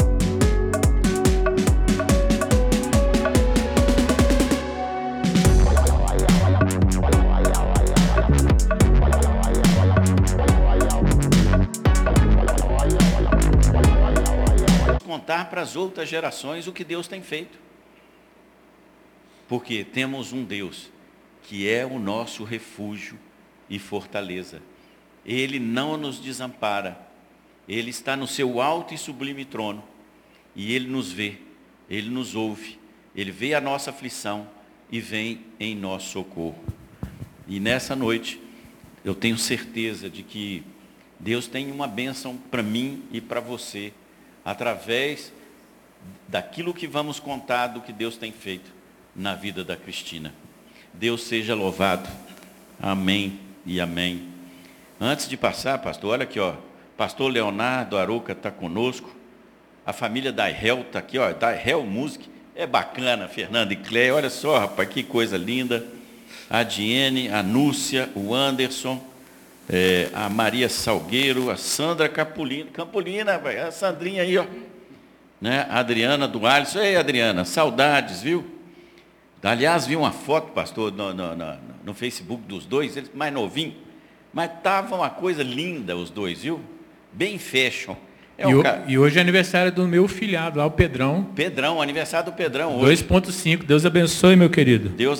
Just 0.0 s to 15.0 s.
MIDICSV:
0, 0, Header, 1, 11, 480
1, 0, Start_track
1, 0, Key_signature, 3, "minor"
1, 0, Tempo, 419580
1, 471, Time_signature, 4, 2, 24, 8
1, 17158, End_track
2, 0, Start_track
2, 0, Title_t, "Felt piano"
2, 0, Program_c, 0, 0
2, 0, Note_on_c, 0, 71, 93
2, 383, Note_off_c, 0, 71, 0
2, 471, Note_on_c, 0, 68, 85
2, 1103, Note_off_c, 0, 68, 0
2, 1191, Note_on_c, 0, 66, 93
2, 2303, Note_off_c, 0, 66, 0
2, 2391, Note_on_c, 0, 73, 91
2, 2807, Note_off_c, 0, 73, 0
2, 2871, Note_on_c, 0, 71, 86
2, 3334, Note_off_c, 0, 71, 0
2, 3350, Note_on_c, 0, 73, 94
2, 3767, Note_off_c, 0, 73, 0
2, 3830, Note_on_c, 0, 71, 82
2, 4293, Note_off_c, 0, 71, 0
2, 4311, Note_on_c, 0, 73, 90
2, 4727, Note_off_c, 0, 73, 0
2, 4790, Note_on_c, 0, 73, 95
2, 5207, Note_off_c, 0, 73, 0
2, 17158, End_track
3, 0, Start_track
3, 0, Title_t, "Analog synth pad"
3, 0, Program_c, 1, 89
3, 0, Note_on_c, 1, 57, 79
3, 0, Note_on_c, 1, 61, 75
3, 0, Note_on_c, 1, 66, 78
3, 0, Note_on_c, 1, 78, 83
3, 2392, Note_off_c, 1, 57, 0
3, 2394, Note_on_c, 1, 59, 82
3, 2690, Note_on_c, 1, 80, 89
3, 3266, Note_on_c, 1, 73, 68
3, 3431, Note_off_c, 1, 78, 0
3, 3935, Note_off_c, 1, 61, 0
3, 5271, Note_off_c, 1, 66, 0
3, 5272, Note_off_c, 1, 73, 0
3, 5272, Note_off_c, 1, 80, 0
3, 5273, Note_off_c, 1, 59, 0
3, 17158, End_track
4, 0, Start_track
4, 0, Title_t, "Synth stab"
4, 0, Program_c, 2, 62
4, 6232, Note_on_c, 2, 54, 89
4, 6232, Note_on_c, 2, 61, 81
4, 6232, Note_on_c, 2, 66, 94
4, 6342, Note_off_c, 2, 54, 0
4, 6342, Note_off_c, 2, 61, 0
4, 6342, Note_off_c, 2, 66, 0
4, 8152, Note_on_c, 2, 54, 86
4, 8152, Note_on_c, 2, 61, 82
4, 8152, Note_on_c, 2, 66, 94
4, 8262, Note_off_c, 2, 54, 0
4, 8262, Note_off_c, 2, 61, 0
4, 8262, Note_off_c, 2, 66, 0
4, 10072, Note_on_c, 2, 54, 89
4, 10072, Note_on_c, 2, 61, 81
4, 10072, Note_on_c, 2, 66, 96
4, 10182, Note_off_c, 2, 54, 0
4, 10182, Note_off_c, 2, 61, 0
4, 10182, Note_off_c, 2, 66, 0
4, 11992, Note_on_c, 2, 54, 86
4, 11992, Note_on_c, 2, 61, 78
4, 11992, Note_on_c, 2, 66, 95
4, 12102, Note_off_c, 2, 54, 0
4, 12102, Note_off_c, 2, 61, 0
4, 12102, Note_off_c, 2, 66, 0
4, 13560, Note_on_c, 2, 54, 92
4, 13560, Note_on_c, 2, 61, 85
4, 13560, Note_on_c, 2, 66, 100
4, 13655, Note_off_c, 2, 54, 0
4, 13655, Note_off_c, 2, 61, 0
4, 13655, Note_off_c, 2, 66, 0
4, 13670, Note_on_c, 2, 66, 82
4, 13671, Note_on_c, 2, 54, 77
4, 13671, Note_on_c, 2, 61, 73
4, 13781, Note_off_c, 2, 54, 0
4, 13781, Note_off_c, 2, 61, 0
4, 13781, Note_off_c, 2, 66, 0
4, 13911, Note_on_c, 2, 56, 87
4, 13911, Note_on_c, 2, 62, 81
4, 13911, Note_on_c, 2, 68, 96
4, 14021, Note_off_c, 2, 56, 0
4, 14022, Note_off_c, 2, 62, 0
4, 14022, Note_off_c, 2, 68, 0
4, 15831, Note_on_c, 2, 68, 99
4, 15832, Note_on_c, 2, 56, 86
4, 15832, Note_on_c, 2, 62, 80
4, 15942, Note_off_c, 2, 56, 0
4, 15942, Note_off_c, 2, 62, 0
4, 15942, Note_off_c, 2, 68, 0
4, 17158, End_track
5, 0, Start_track
5, 0, Title_t, "Ambient pad"
5, 0, Program_c, 3, 92
5, 0, Note_on_c, 3, 42, 74
5, 0, Note_on_c, 3, 49, 69
5, 0, Note_on_c, 3, 57, 68
5, 0, Note_on_c, 3, 66, 82
5, 2353, Note_off_c, 3, 42, 0
5, 2353, Note_off_c, 3, 57, 0
5, 2392, Note_on_c, 3, 37, 77
5, 2392, Note_on_c, 3, 59, 66
5, 6185, Note_off_c, 3, 49, 0
5, 6185, Note_off_c, 3, 66, 0
5, 6193, Note_off_c, 3, 59, 0
5, 6194, Note_off_c, 3, 37, 0
5, 6231, Note_on_c, 3, 49, 77
5, 6231, Note_on_c, 3, 54, 69
5, 6231, Note_on_c, 3, 57, 86
5, 13866, Note_off_c, 3, 49, 0
5, 13866, Note_off_c, 3, 54, 0
5, 13866, Note_off_c, 3, 57, 0
5, 13912, Note_on_c, 3, 50, 81
5, 13912, Note_on_c, 3, 56, 69
5, 13912, Note_on_c, 3, 59, 83
5, 17158, Note_off_c, 3, 50, 0
5, 17158, Note_off_c, 3, 56, 0
5, 17158, Note_off_c, 3, 59, 0
5, 17158, End_track
6, 0, Start_track
6, 0, Title_t, "Wobble bass"
6, 0, Program_c, 4, 39
6, 6472, Note_on_c, 4, 37, 98
6, 6820, Note_off_c, 4, 37, 0
6, 6840, Note_on_c, 4, 30, 97
6, 7300, Note_off_c, 4, 30, 0
6, 7321, Note_on_c, 4, 42, 98
6, 7540, Note_off_c, 4, 42, 0
6, 8041, Note_on_c, 4, 37, 95
6, 8260, Note_off_c, 4, 37, 0
6, 8281, Note_on_c, 4, 30, 95
6, 8740, Note_off_c, 4, 30, 0
6, 8760, Note_on_c, 4, 30, 98
6, 9220, Note_off_c, 4, 30, 0
6, 9241, Note_on_c, 4, 33, 93
6, 9460, Note_off_c, 4, 33, 0
6, 10312, Note_on_c, 4, 37, 102
6, 10660, Note_off_c, 4, 37, 0
6, 10681, Note_on_c, 4, 30, 102
6, 11141, Note_off_c, 4, 30, 0
6, 11161, Note_on_c, 4, 42, 101
6, 11380, Note_off_c, 4, 42, 0
6, 11881, Note_on_c, 4, 37, 97
6, 12100, Note_off_c, 4, 37, 0
6, 12121, Note_on_c, 4, 30, 97
6, 12580, Note_off_c, 4, 30, 0
6, 13800, Note_on_c, 4, 33, 100
6, 13894, Note_off_c, 4, 33, 0
6, 14151, Note_on_c, 4, 30, 104
6, 14500, Note_off_c, 4, 30, 0
6, 14520, Note_on_c, 4, 32, 93
6, 14980, Note_off_c, 4, 32, 0
6, 15000, Note_on_c, 4, 32, 98
6, 15220, Note_off_c, 4, 32, 0
6, 15721, Note_on_c, 4, 38, 93
6, 15940, Note_off_c, 4, 38, 0
6, 15961, Note_on_c, 4, 32, 101
6, 16420, Note_off_c, 4, 32, 0
6, 16441, Note_on_c, 4, 32, 96
6, 16900, Note_off_c, 4, 32, 0
6, 16920, Note_on_c, 4, 35, 99
6, 17140, Note_off_c, 4, 35, 0
6, 17158, End_track
7, 0, Start_track
7, 0, Title_t, "Wobble bass"
7, 0, Program_c, 5, 39
7, 6232, Note_on_c, 5, 30, 93
7, 6454, Note_off_c, 5, 30, 0
7, 7561, Note_on_c, 5, 42, 97
7, 8020, Note_off_c, 5, 42, 0
7, 9481, Note_on_c, 5, 37, 95
7, 9700, Note_off_c, 5, 37, 0
7, 10072, Note_on_c, 5, 30, 101
7, 10294, Note_off_c, 5, 30, 0
7, 11401, Note_on_c, 5, 42, 98
7, 11860, Note_off_c, 5, 42, 0
7, 12601, Note_on_c, 5, 30, 100
7, 13300, Note_off_c, 5, 30, 0
7, 13912, Note_on_c, 5, 32, 97
7, 14134, Note_off_c, 5, 32, 0
7, 15241, Note_on_c, 5, 32, 97
7, 15700, Note_off_c, 5, 32, 0
7, 17158, End_track
8, 0, Start_track
8, 0, Title_t, "Impact"
8, 0, Program_c, 6, 103
8, 6232, Note_on_c, 6, 60, 81
8, 8152, Note_off_c, 6, 60, 0
8, 17158, End_track
9, 0, Start_track
9, 0, Title_t, "Riser"
9, 0, Program_c, 7, 103
9, 0, Note_on_c, 7, 60, 78
9, 5271, Note_off_c, 7, 60, 0
9, 17158, End_track
10, 0, Start_track
10, 0, Title_t, "Swell"
10, 0, Program_c, 8, 103
10, 5272, Note_on_c, 8, 60, 80
10, 6232, Note_off_c, 8, 60, 0
10, 17158, End_track
11, 0, Start_track
11, 0, Title_t, "Drums"
11, 232, Note_on_c, 9, 38, 56
11, 232, Note_on_c, 9, 42, 52
11, 346, Note_off_c, 9, 38, 0
11, 346, Note_off_c, 9, 42, 0
11, 472, Note_on_c, 9, 36, 95
11, 472, Note_on_c, 9, 38, 57
11, 472, Note_on_c, 9, 42, 77
11, 586, Note_off_c, 9, 36, 0
11, 587, Note_off_c, 9, 38, 0
11, 587, Note_off_c, 9, 42, 0
11, 841, Note_on_c, 9, 42, 54
11, 841, Note_on_c, 9, 77, 57
11, 952, Note_off_c, 9, 42, 0
11, 952, Note_on_c, 9, 36, 97
11, 952, Note_on_c, 9, 42, 83
11, 955, Note_off_c, 9, 77, 0
11, 1066, Note_off_c, 9, 36, 0
11, 1067, Note_off_c, 9, 42, 0
11, 1192, Note_on_c, 9, 38, 67
11, 1192, Note_on_c, 9, 42, 56
11, 1306, Note_off_c, 9, 38, 0
11, 1306, Note_off_c, 9, 42, 0
11, 1322, Note_on_c, 9, 42, 52
11, 1432, Note_off_c, 9, 42, 0
11, 1432, Note_on_c, 9, 36, 94
11, 1432, Note_on_c, 9, 38, 66
11, 1432, Note_on_c, 9, 42, 82
11, 1546, Note_off_c, 9, 36, 0
11, 1547, Note_off_c, 9, 38, 0
11, 1547, Note_off_c, 9, 42, 0
11, 1672, Note_on_c, 9, 77, 73
11, 1786, Note_off_c, 9, 77, 0
11, 1801, Note_on_c, 9, 38, 58
11, 1912, Note_on_c, 9, 36, 98
11, 1912, Note_on_c, 9, 42, 81
11, 1916, Note_off_c, 9, 38, 0
11, 2026, Note_off_c, 9, 36, 0
11, 2027, Note_off_c, 9, 42, 0
11, 2153, Note_on_c, 9, 38, 69
11, 2153, Note_on_c, 9, 42, 50
11, 2267, Note_off_c, 9, 38, 0
11, 2267, Note_off_c, 9, 42, 0
11, 2282, Note_on_c, 9, 77, 56
11, 2392, Note_on_c, 9, 36, 97
11, 2393, Note_on_c, 9, 38, 74
11, 2393, Note_on_c, 9, 42, 83
11, 2396, Note_off_c, 9, 77, 0
11, 2506, Note_off_c, 9, 36, 0
11, 2507, Note_off_c, 9, 38, 0
11, 2507, Note_off_c, 9, 42, 0
11, 2632, Note_on_c, 9, 38, 74
11, 2747, Note_off_c, 9, 38, 0
11, 2761, Note_on_c, 9, 42, 52
11, 2761, Note_on_c, 9, 77, 59
11, 2872, Note_off_c, 9, 42, 0
11, 2872, Note_on_c, 9, 36, 101
11, 2872, Note_on_c, 9, 38, 79
11, 2872, Note_on_c, 9, 42, 78
11, 2876, Note_off_c, 9, 77, 0
11, 2986, Note_off_c, 9, 36, 0
11, 2986, Note_off_c, 9, 38, 0
11, 2986, Note_off_c, 9, 42, 0
11, 3112, Note_on_c, 9, 38, 84
11, 3112, Note_on_c, 9, 42, 54
11, 3227, Note_off_c, 9, 38, 0
11, 3227, Note_off_c, 9, 42, 0
11, 3241, Note_on_c, 9, 42, 53
11, 3352, Note_off_c, 9, 42, 0
11, 3352, Note_on_c, 9, 36, 96
11, 3352, Note_on_c, 9, 38, 80
11, 3352, Note_on_c, 9, 42, 83
11, 3466, Note_off_c, 9, 36, 0
11, 3466, Note_off_c, 9, 38, 0
11, 3466, Note_off_c, 9, 42, 0
11, 3592, Note_on_c, 9, 38, 85
11, 3706, Note_off_c, 9, 38, 0
11, 3721, Note_on_c, 9, 77, 77
11, 3832, Note_on_c, 9, 36, 102
11, 3832, Note_on_c, 9, 38, 88
11, 3832, Note_on_c, 9, 42, 84
11, 3835, Note_off_c, 9, 77, 0
11, 3946, Note_off_c, 9, 36, 0
11, 3946, Note_off_c, 9, 38, 0
11, 3946, Note_off_c, 9, 42, 0
11, 4072, Note_on_c, 9, 38, 90
11, 4072, Note_on_c, 9, 42, 50
11, 4186, Note_off_c, 9, 38, 0
11, 4186, Note_off_c, 9, 42, 0
11, 4312, Note_on_c, 9, 36, 102
11, 4312, Note_on_c, 9, 38, 90
11, 4312, Note_on_c, 9, 42, 77
11, 4426, Note_off_c, 9, 36, 0
11, 4426, Note_off_c, 9, 38, 0
11, 4426, Note_off_c, 9, 42, 0
11, 4440, Note_on_c, 9, 38, 81
11, 4551, Note_off_c, 9, 38, 0
11, 4551, Note_on_c, 9, 38, 93
11, 4666, Note_off_c, 9, 38, 0
11, 4681, Note_on_c, 9, 38, 79
11, 4681, Note_on_c, 9, 42, 51
11, 4681, Note_on_c, 9, 77, 60
11, 4792, Note_off_c, 9, 38, 0
11, 4792, Note_off_c, 9, 42, 0
11, 4792, Note_on_c, 9, 36, 102
11, 4792, Note_on_c, 9, 38, 99
11, 4792, Note_on_c, 9, 42, 79
11, 4795, Note_off_c, 9, 77, 0
11, 4906, Note_off_c, 9, 36, 0
11, 4906, Note_off_c, 9, 38, 0
11, 4906, Note_off_c, 9, 42, 0
11, 4921, Note_on_c, 9, 38, 85
11, 5032, Note_off_c, 9, 38, 0
11, 5032, Note_on_c, 9, 38, 101
11, 5032, Note_on_c, 9, 42, 55
11, 5146, Note_off_c, 9, 38, 0
11, 5146, Note_off_c, 9, 42, 0
11, 5161, Note_on_c, 9, 38, 86
11, 5161, Note_on_c, 9, 42, 52
11, 5275, Note_off_c, 9, 38, 0
11, 5275, Note_off_c, 9, 42, 0
11, 5992, Note_on_c, 9, 38, 59
11, 6107, Note_off_c, 9, 38, 0
11, 6121, Note_on_c, 9, 38, 79
11, 6232, Note_on_c, 9, 36, 124
11, 6232, Note_on_c, 9, 42, 82
11, 6232, Note_on_c, 9, 49, 104
11, 6235, Note_off_c, 9, 38, 0
11, 6346, Note_off_c, 9, 36, 0
11, 6346, Note_off_c, 9, 42, 0
11, 6346, Note_off_c, 9, 49, 0
11, 6601, Note_on_c, 9, 42, 56
11, 6601, Note_on_c, 9, 77, 61
11, 6712, Note_off_c, 9, 42, 0
11, 6712, Note_on_c, 9, 42, 87
11, 6716, Note_off_c, 9, 77, 0
11, 6827, Note_off_c, 9, 42, 0
11, 6952, Note_on_c, 9, 42, 58
11, 7067, Note_off_c, 9, 42, 0
11, 7081, Note_on_c, 9, 42, 57
11, 7192, Note_off_c, 9, 42, 0
11, 7192, Note_on_c, 9, 38, 124
11, 7192, Note_on_c, 9, 42, 83
11, 7307, Note_off_c, 9, 38, 0
11, 7307, Note_off_c, 9, 42, 0
11, 7562, Note_on_c, 9, 77, 82
11, 7672, Note_on_c, 9, 42, 83
11, 7676, Note_off_c, 9, 77, 0
11, 7787, Note_off_c, 9, 42, 0
11, 7801, Note_on_c, 9, 36, 62
11, 7912, Note_on_c, 9, 46, 96
11, 7915, Note_off_c, 9, 36, 0
11, 8027, Note_off_c, 9, 46, 0
11, 8152, Note_on_c, 9, 36, 126
11, 8152, Note_on_c, 9, 42, 84
11, 8266, Note_off_c, 9, 36, 0
11, 8267, Note_off_c, 9, 42, 0
11, 8521, Note_on_c, 9, 42, 58
11, 8521, Note_on_c, 9, 77, 59
11, 8632, Note_off_c, 9, 42, 0
11, 8632, Note_on_c, 9, 42, 86
11, 8635, Note_off_c, 9, 77, 0
11, 8746, Note_off_c, 9, 42, 0
11, 8872, Note_on_c, 9, 36, 64
11, 8872, Note_on_c, 9, 42, 55
11, 8986, Note_off_c, 9, 36, 0
11, 8986, Note_off_c, 9, 42, 0
11, 9000, Note_on_c, 9, 42, 55
11, 9112, Note_off_c, 9, 42, 0
11, 9112, Note_on_c, 9, 38, 120
11, 9112, Note_on_c, 9, 42, 84
11, 9226, Note_off_c, 9, 38, 0
11, 9226, Note_off_c, 9, 42, 0
11, 9352, Note_on_c, 9, 77, 78
11, 9466, Note_off_c, 9, 77, 0
11, 9591, Note_on_c, 9, 42, 86
11, 9706, Note_off_c, 9, 42, 0
11, 9721, Note_on_c, 9, 36, 108
11, 9832, Note_on_c, 9, 46, 91
11, 9835, Note_off_c, 9, 36, 0
11, 9946, Note_off_c, 9, 46, 0
11, 9961, Note_on_c, 9, 77, 62
11, 10072, Note_on_c, 9, 36, 123
11, 10072, Note_on_c, 9, 42, 81
11, 10075, Note_off_c, 9, 77, 0
11, 10186, Note_off_c, 9, 36, 0
11, 10186, Note_off_c, 9, 42, 0
11, 10442, Note_on_c, 9, 42, 54
11, 10442, Note_on_c, 9, 77, 59
11, 10552, Note_off_c, 9, 42, 0
11, 10552, Note_on_c, 9, 42, 81
11, 10556, Note_off_c, 9, 77, 0
11, 10667, Note_off_c, 9, 42, 0
11, 10792, Note_on_c, 9, 42, 55
11, 10907, Note_off_c, 9, 42, 0
11, 10921, Note_on_c, 9, 42, 54
11, 11032, Note_off_c, 9, 42, 0
11, 11032, Note_on_c, 9, 38, 127
11, 11032, Note_on_c, 9, 42, 84
11, 11147, Note_off_c, 9, 38, 0
11, 11147, Note_off_c, 9, 42, 0
11, 11401, Note_on_c, 9, 77, 77
11, 11512, Note_on_c, 9, 42, 81
11, 11515, Note_off_c, 9, 77, 0
11, 11626, Note_off_c, 9, 42, 0
11, 11641, Note_on_c, 9, 36, 66
11, 11752, Note_on_c, 9, 46, 84
11, 11756, Note_off_c, 9, 36, 0
11, 11866, Note_off_c, 9, 46, 0
11, 11992, Note_on_c, 9, 36, 127
11, 11992, Note_on_c, 9, 42, 78
11, 12106, Note_off_c, 9, 36, 0
11, 12107, Note_off_c, 9, 42, 0
11, 12361, Note_on_c, 9, 42, 52
11, 12361, Note_on_c, 9, 77, 60
11, 12473, Note_off_c, 9, 42, 0
11, 12473, Note_on_c, 9, 42, 81
11, 12476, Note_off_c, 9, 77, 0
11, 12587, Note_off_c, 9, 42, 0
11, 12712, Note_on_c, 9, 36, 67
11, 12713, Note_on_c, 9, 42, 56
11, 12826, Note_off_c, 9, 36, 0
11, 12827, Note_off_c, 9, 42, 0
11, 12842, Note_on_c, 9, 42, 54
11, 12952, Note_off_c, 9, 42, 0
11, 12952, Note_on_c, 9, 38, 127
11, 12952, Note_on_c, 9, 42, 79
11, 13067, Note_off_c, 9, 38, 0
11, 13067, Note_off_c, 9, 42, 0
11, 13192, Note_on_c, 9, 77, 75
11, 13307, Note_off_c, 9, 77, 0
11, 13432, Note_on_c, 9, 42, 83
11, 13547, Note_off_c, 9, 42, 0
11, 13561, Note_on_c, 9, 36, 108
11, 13672, Note_on_c, 9, 46, 91
11, 13675, Note_off_c, 9, 36, 0
11, 13786, Note_off_c, 9, 46, 0
11, 13801, Note_on_c, 9, 77, 64
11, 13912, Note_on_c, 9, 36, 127
11, 13912, Note_on_c, 9, 42, 81
11, 13915, Note_off_c, 9, 77, 0
11, 14026, Note_off_c, 9, 36, 0
11, 14026, Note_off_c, 9, 42, 0
11, 14280, Note_on_c, 9, 42, 49
11, 14280, Note_on_c, 9, 77, 64
11, 14391, Note_off_c, 9, 42, 0
11, 14391, Note_on_c, 9, 42, 77
11, 14395, Note_off_c, 9, 77, 0
11, 14505, Note_off_c, 9, 42, 0
11, 14632, Note_on_c, 9, 42, 53
11, 14746, Note_off_c, 9, 42, 0
11, 14760, Note_on_c, 9, 42, 52
11, 14871, Note_off_c, 9, 42, 0
11, 14871, Note_on_c, 9, 38, 122
11, 14871, Note_on_c, 9, 42, 76
11, 14986, Note_off_c, 9, 38, 0
11, 14986, Note_off_c, 9, 42, 0
11, 15240, Note_on_c, 9, 77, 78
11, 15352, Note_on_c, 9, 42, 76
11, 15355, Note_off_c, 9, 77, 0
11, 15466, Note_off_c, 9, 42, 0
11, 15481, Note_on_c, 9, 36, 62
11, 15591, Note_on_c, 9, 46, 88
11, 15595, Note_off_c, 9, 36, 0
11, 15706, Note_off_c, 9, 46, 0
11, 15831, Note_on_c, 9, 42, 78
11, 15832, Note_on_c, 9, 36, 121
11, 15946, Note_off_c, 9, 36, 0
11, 15946, Note_off_c, 9, 42, 0
11, 16201, Note_on_c, 9, 42, 49
11, 16201, Note_on_c, 9, 77, 67
11, 16312, Note_off_c, 9, 42, 0
11, 16312, Note_on_c, 9, 42, 76
11, 16315, Note_off_c, 9, 77, 0
11, 16426, Note_off_c, 9, 42, 0
11, 16551, Note_on_c, 9, 42, 54
11, 16552, Note_on_c, 9, 36, 62
11, 16666, Note_off_c, 9, 36, 0
11, 16666, Note_off_c, 9, 42, 0
11, 16681, Note_on_c, 9, 42, 51
11, 16791, Note_off_c, 9, 42, 0
11, 16791, Note_on_c, 9, 38, 123
11, 16791, Note_on_c, 9, 42, 77
11, 16906, Note_off_c, 9, 38, 0
11, 16906, Note_off_c, 9, 42, 0
11, 17031, Note_on_c, 9, 77, 79
11, 17146, Note_off_c, 9, 77, 0
11, 17158, End_track
0, 0, End_of_file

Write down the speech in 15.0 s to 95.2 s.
contar para as outras gerações o que Deus tem feito. Porque temos um Deus que é o nosso refúgio e fortaleza. Ele não nos desampara ele está no seu alto e sublime trono. E ele nos vê, ele nos ouve, ele vê a nossa aflição e vem em nosso socorro. E nessa noite, eu tenho certeza de que Deus tem uma bênção para mim e para você, através daquilo que vamos contar do que Deus tem feito na vida da Cristina. Deus seja louvado. Amém e amém. Antes de passar, pastor, olha aqui, ó. Pastor Leonardo Aruca está conosco. A família da Hel está aqui, ó, da Hel Music. É bacana, Fernando e Cleia. Olha só, rapaz, que coisa linda. A Diene, a Núcia, o Anderson, é, a Maria Salgueiro, a Sandra Capolina. Campolina, a Sandrinha aí, ó. Né? A Adriana Alisson. Ei, Adriana, saudades, viu? Aliás, vi uma foto, pastor, no, no, no, no Facebook dos dois, eles mais novinhos. Mas estava uma coisa linda os dois, viu? Bem fashion. É um e, ca... e, hoje é aniversário do meu filhado, lá o Pedrão. Pedrão, aniversário do Pedrão hoje. 2.5, Deus abençoe, meu querido. Deus